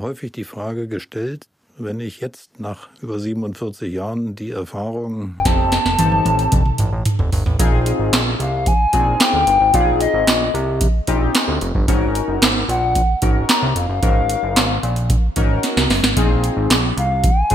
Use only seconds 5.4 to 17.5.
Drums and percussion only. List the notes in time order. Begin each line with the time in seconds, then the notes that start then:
5.45 kick, snare, closed hi-hat
5.72 snare, closed hi-hat
5.86 snare
5.99 closed hi-hat, high tom
6.12 high tom
6.25 closed hi-hat, high tom
6.39 closed hi-hat
6.52 kick, closed hi-hat, mid tom
6.66 mid tom
6.78 closed hi-hat, mid tom
7.05 closed hi-hat, mid tom
7.19 floor tom
7.32 floor tom, open hi-hat
7.46 floor tom
7.59 kick, closed hi-hat
7.86 closed hi-hat
8.13 snare, clap, closed hi-hat
8.40 closed hi-hat
8.66 kick, closed hi-hat
8.93 kick, closed hi-hat
9.20 snare, clap, closed hi-hat
9.47 closed hi-hat
9.74 kick, closed hi-hat
10.01 closed hi-hat
10.27 snare, clap, closed hi-hat
10.55 closed hi-hat
10.81 kick, closed hi-hat
11.07 kick, closed hi-hat
11.35 snare, clap, closed hi-hat
11.61 closed hi-hat
11.75 kick
11.88 kick, closed hi-hat
12.15 closed hi-hat
12.42 snare, clap, closed hi-hat
12.69 closed hi-hat
12.95 kick, closed hi-hat
13.22 kick, closed hi-hat
13.49 snare, clap, closed hi-hat
13.76 closed hi-hat
14.03 kick, closed hi-hat
14.29 closed hi-hat
14.56 snare, clap, closed hi-hat
14.83 closed hi-hat
14.96 closed hi-hat
15.10 kick, closed hi-hat
15.36 kick, closed hi-hat
15.63 snare, closed hi-hat
15.77 snare
15.90 snare, open hi-hat
16.04 snare
16.17 kick, closed hi-hat
16.44 closed hi-hat
16.70 snare, clap, closed hi-hat
16.98 closed hi-hat
17.24 kick, closed hi-hat
17.50 kick, closed hi-hat